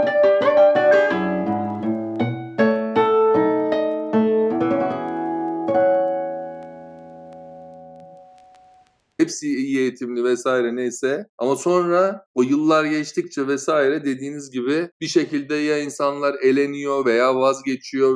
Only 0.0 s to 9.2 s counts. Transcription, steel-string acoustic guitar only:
0.03 0.68 E2 medium
0.41 2.17 D4 medium
0.75 0.92 F#4 medium
0.92 2.20 G#4 medium
1.11 1.46 F#2 medium
1.46 1.82 G#2 medium
1.83 2.20 A2 medium
2.20 2.88 B2 medium
2.58 4.11 A3 medium
2.96 4.45 A4 medium
3.34 4.03 F#3 medium
3.34 4.46 D#4 medium
4.13 4.51 A3 medium
4.50 8.00 E2 medium
4.60 8.10 E3 medium
4.70 8.20 C#4 medium
4.80 5.68 F#4 medium
4.90 5.74 G#4 medium
5.68 8.73 C#5 medium
5.74 8.79 F#5 medium

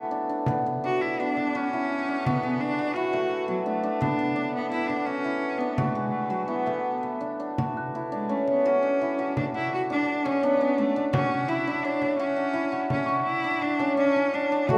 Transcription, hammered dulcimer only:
0.00 2.49 A3 medium
0.00 0.48 B3 medium
0.00 0.11 D4 medium
0.00 1.73 E4 medium
0.00 1.54 F#4 medium
0.11 0.29 D4 medium
0.29 0.83 D4 medium
0.48 0.66 B3 medium
0.66 1.19 B3 medium
0.84 2.08 D4 medium
1.20 3.48 B3 medium
1.55 2.26 F#4 medium
1.73 2.96 E4 medium
2.09 3.65 D4 medium
2.27 2.78 F#4 medium
2.43 3.19 G#4 medium
2.79 5.06 F#4 medium
2.96 5.24 E4 medium
3.13 6.01 A3 medium
3.48 4.00 B3 medium
3.66 3.83 D4 medium
3.83 4.35 D4 medium
4.01 4.18 B3 medium
4.19 4.71 B3 medium
4.36 5.60 D4 medium
4.72 7.03 B3 medium
5.06 5.77 F#4 medium
5.24 6.47 E4 medium
5.60 7.20 D4 medium
5.78 6.30 F#4 medium
5.95 6.72 G#4 medium
6.30 7.58 F#4 medium
6.48 7.95 E4 medium
6.66 11.10 A3 medium
7.03 11.17 B3 medium
7.21 7.39 D4 medium
7.40 8.12 D4 medium
7.58 8.65 F#4 medium
7.95 9.01 E4 medium
8.12 8.35 D4 medium
8.29 8.89 C#4 medium
8.65 9.18 F#4 medium
8.83 9.90 D4 medium
9.01 11.48 E4 medium
9.19 9.54 F#4 medium
9.54 11.13 F#4 medium
9.90 10.31 D4 medium
10.25 10.49 C#4 medium
10.43 10.67 D4 medium
10.61 10.84 C#4 medium
10.78 10.96 D4 medium
10.96 11.67 D4 medium
11.13 12.19 F#4 medium
11.48 12.53 E4 medium
11.67 11.91 D4 medium
11.85 12.42 C#5 medium
12.19 12.72 F#4 medium
12.36 13.44 D4 medium
12.53 14.78 E4 medium
12.72 13.08 F#4 medium
13.08 14.69 F#4 medium
13.44 13.86 D4 medium
13.80 14.03 C#4 medium
13.97 14.22 D4 medium
14.16 14.40 C#4 medium
14.34 14.51 D4 medium
14.52 14.78 D4 medium
14.70 14.78 F#4 medium

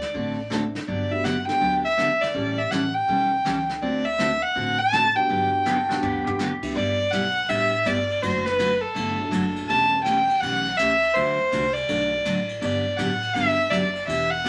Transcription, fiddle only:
0.00 0.52 D5 medium
0.88 1.13 D5 medium
1.11 1.26 E5 medium
1.24 1.46 F#5 medium
1.47 1.82 G5 loud
1.85 2.23 E5 loud
2.21 2.59 D5 medium
2.58 2.72 E5 medium
2.71 2.96 F#5 medium
2.94 3.68 G5 medium
3.82 4.07 D5 medium
4.05 4.44 E5 loud
4.43 4.80 F#5 loud
4.79 5.17 A5 loud
5.16 6.39 G5 loud
6.75 7.12 D5 medium
7.11 7.50 F#5 loud
7.49 7.87 E5 loud
7.86 8.23 D5 medium
8.22 8.47 C5 medium
8.45 8.82 B4 loud
8.81 9.55 A4 loud
9.68 10.02 A5 loud
10.04 10.42 G5 loud
10.40 10.79 F#5 loud
10.77 11.15 E5 loud
11.14 11.74 C5 medium
11.73 12.47 D5 loud
12.60 12.98 D5 medium
12.96 13.35 F#5 loud
13.33 13.72 E5 loud
13.70 14.07 D5 loud
14.07 14.31 E5 medium
14.30 14.48 F#5 loud

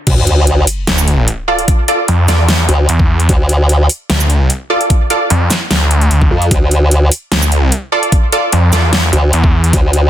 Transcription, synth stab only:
1.48 1.60 F4 medium
1.48 1.60 A4 medium
1.48 1.60 D5 medium
1.88 2.00 F4 medium
1.88 2.00 A4 medium
1.88 2.00 D5 medium
2.28 2.46 F4 medium
2.28 2.46 A4 medium
2.28 2.46 D5 medium
4.70 4.82 F4 medium
4.70 4.82 A4 medium
4.70 4.82 D5 medium
5.10 5.22 F4 medium
5.10 5.22 A4 medium
5.10 5.22 D5 medium
7.92 8.04 F4 medium
7.92 8.04 A4 medium
7.92 8.04 D5 medium
8.32 8.44 F4 medium
8.32 8.44 A4 medium
8.32 8.44 D5 medium
8.73 8.91 F4 medium
8.73 8.91 A4 medium
8.73 8.91 D5 medium

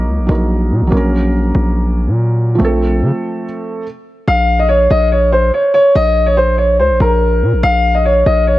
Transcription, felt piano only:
0.00 0.24 F#3 medium
0.00 0.26 A#3 medium
0.00 0.28 D#4 medium
0.00 0.29 A#4 medium
0.27 0.86 F#3 medium
0.27 0.89 A#3 soft
0.27 0.92 D#4 soft
0.31 0.93 A#4 medium
0.87 2.54 F#3 medium
0.87 2.56 A#3 medium
0.94 2.57 C#4 medium
0.94 2.59 A#4 medium
2.55 3.81 F3 medium
2.55 3.82 A3 medium
2.61 3.84 C4 medium
2.61 3.86 A4 medium

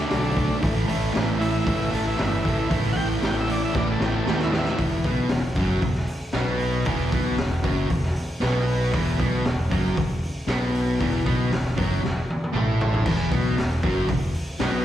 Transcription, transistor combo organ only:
0.00 0.57 A3 medium
0.00 0.59 D4 loud
1.41 1.91 E4 loud
1.95 2.06 A4 loud
2.07 2.57 E4 medium
2.59 2.71 E4 medium
2.93 2.96 F#5 medium
2.97 3.09 G5 loud
3.26 3.36 G5 loud
3.40 3.50 E5 medium
3.51 3.62 D5 loud
3.65 3.75 E5 medium
3.77 3.88 D5 loud
3.92 4.02 A4 medium
4.04 4.15 G4 loud
4.16 4.27 A4 medium
4.29 4.40 G4 medium
4.44 4.54 E4 medium
4.53 4.55 D#4 medium
4.58 4.80 E4 loud

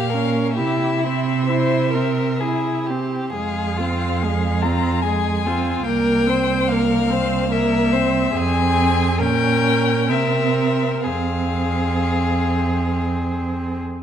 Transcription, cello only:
0.00 0.60 A#2 medium
0.59 3.14 C3 soft
3.34 5.82 F2 soft
5.86 8.32 C2 soft
8.36 9.21 F2 soft
9.20 10.11 A#2 soft
10.09 11.07 C3 soft
11.05 13.83 F2 soft

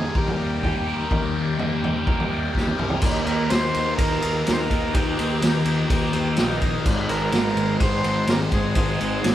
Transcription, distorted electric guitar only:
0.00 1.12 D#3 medium
0.00 0.39 G3 medium
0.00 1.59 A#3 medium
0.15 0.86 A#4 medium
0.40 1.35 G3 medium
0.64 1.83 G4 medium
0.87 2.05 A#4 medium
1.12 2.31 D#3 medium
1.36 1.82 G3 medium
1.59 2.79 A#3 medium
1.83 2.28 G3 medium
2.07 2.77 A#4 medium
2.30 3.02 G3 medium
2.54 3.02 G4 medium
2.78 3.02 A#4 medium
3.01 3.50 D#3 medium
3.01 3.28 A#3 loud
3.01 3.25 D#4 loud
3.25 3.51 A#3 medium
3.25 3.52 D#4 medium
3.50 3.96 D#3 medium
3.50 3.97 A#3 medium
3.50 3.99 D#4 medium
3.97 4.44 D#3 medium
3.97 4.22 A#3 loud
3.97 4.21 D#4 loud
4.21 4.45 A#3 medium
4.21 4.47 D#4 medium
4.45 4.92 D#3 medium
4.45 4.71 A#3 medium
4.45 4.69 D#4 medium
4.69 4.93 A#3 medium
4.69 4.95 D#4 medium
4.94 5.41 D#3 medium
4.94 5.19 A#3 loud
4.94 5.17 D#4 loud
5.17 5.42 A#3 medium
5.17 5.43 D#4 medium
5.42 5.90 D#3 medium
5.42 5.91 A#3 medium
5.42 5.92 D#4 medium
5.91 6.37 D#3 loud
5.91 6.15 A#3 loud
5.91 6.13 D#4 loud
6.13 6.38 A#3 medium
6.13 6.40 D#4 medium
6.38 6.84 D#3 medium
6.38 6.63 A#3 medium
6.38 6.61 D#4 medium
6.61 6.85 A#3 medium
6.61 9.34 D#4 medium
6.85 7.32 G#2 medium
6.85 7.09 D#3 medium
6.85 7.08 G#3 loud
7.09 7.33 D#3 medium
7.09 7.35 G#3 medium
7.33 7.79 G#2 medium
7.33 7.80 D#3 medium
7.33 7.81 G#3 medium
7.80 8.26 G#2 medium
7.80 8.04 D#3 loud
7.80 8.02 G#3 loud
8.03 8.28 D#3 medium
8.03 8.29 G#3 medium
8.28 8.74 G#2 medium
8.28 8.53 D#3 medium
8.28 8.51 G#3 medium
8.52 8.76 D#3 medium
8.52 8.77 G#3 medium
8.75 9.21 G#2 loud
8.75 9.00 D#3 loud
8.75 8.98 G#3 loud
8.99 9.22 D#3 medium
8.99 9.24 G#3 medium
9.22 9.34 G#2 medium
9.22 9.34 D#3 medium
9.22 9.34 G#3 medium

